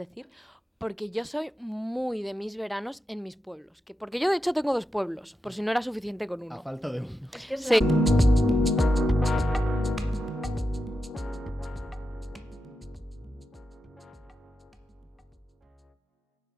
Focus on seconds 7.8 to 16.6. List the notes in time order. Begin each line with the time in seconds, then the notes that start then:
Already playing: D#3 G#3 B3 D#4 F#4 A#4
7.90 low conga
8.06 G#1, shaker
8.19 kick, shaker
8.36 shaker
8.49 F#1, high conga
8.66 shaker
8.77 B3 D#4 F#4 A#4, kick, shaker
8.96 shaker
9.09 G#1
9.22 B3 D#4
9.26 F#4 A#4, shaker
9.38 kick, shaker
9.55 G#1, low woodblock, shaker
9.85 shaker
9.98 G#1, finger snap, kick, high conga, shaker
10.13 high conga, shaker
10.28 low conga
10.44 G#1, low woodblock, shaker
10.57 kick, shaker
10.74 shaker
10.87 F#1, high conga
11.03 shaker
11.15 C#3 F#3 A#3 C#4 F4 G#4 A#4, kick, shaker
11.33 shaker
11.46 F#1
11.59 C#4 F4
11.63 G#4 A#4, shaker
11.76 kick, shaker
11.92 F#1, low woodblock, shaker
12.22 shaker
12.35 F#1, finger snap, kick, high conga, shaker
12.52 high conga, shaker
12.65 low conga
12.81 F#1, shaker
12.95 kick, shaker
13.11 shaker
13.24 C#2, high conga
13.41 shaker
13.52 C#4 F4 G#4 A#4, kick, shaker
13.71 shaker
13.84 F#1
13.97 C#4 F4
14.01 G#4 A#4, shaker
14.13 kick, shaker
14.30 F#1, low woodblock, shaker
14.60 shaker
14.73 F#1, finger snap, kick, high conga, low woodblock, shaker
14.89 high conga, shaker
15.03 low conga
15.19 F#1, low woodblock, shaker
15.32 kick, shaker
15.49 shaker
15.60 C#2 C#4 F4 G#4 D#5, high conga
15.78 shaker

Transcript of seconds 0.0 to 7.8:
decir, porque yo soy muy de mis veranos en mis pueblos. Que, porque yo de hecho tengo dos pueblos, por si no era suficiente con uno. a falta de uno. Es que es Sí.